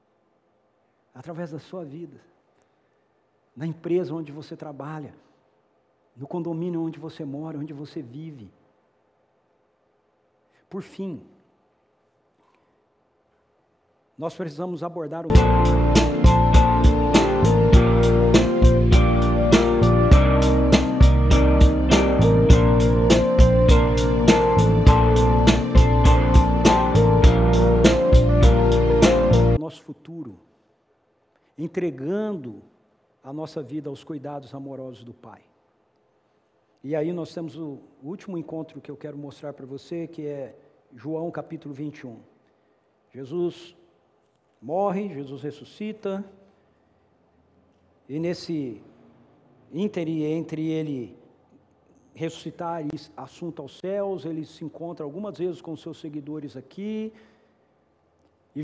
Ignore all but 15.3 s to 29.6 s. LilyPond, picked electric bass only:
\new Staff \with { instrumentName = "Picked electric bass" } { \clef bass \time 4/4 \key bes \major \tempo 4 = 101 bes,,4~ bes,,16 r16 bes,,2 a,,8 | bes,,4~ bes,,16 r16 bes,,2 bes,,8 | c,4~ c,16 r16 c,2 a,,8 | bes,,4~ bes,,16 r16 bes,,2 a,,8 |
bes,,4~ bes,,16 r16 bes,,2 a,,8 | bes,,4~ bes,,16 r16 bes,,2 bes,,8 | }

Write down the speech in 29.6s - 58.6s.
nosso futuro, entregando a nossa vida aos cuidados amorosos do Pai. E aí nós temos o último encontro que eu quero mostrar para você, que é João capítulo 21. Jesus morre, Jesus ressuscita, e nesse íntere entre ele ressuscitar e assunto aos céus, ele se encontra algumas vezes com seus seguidores aqui. E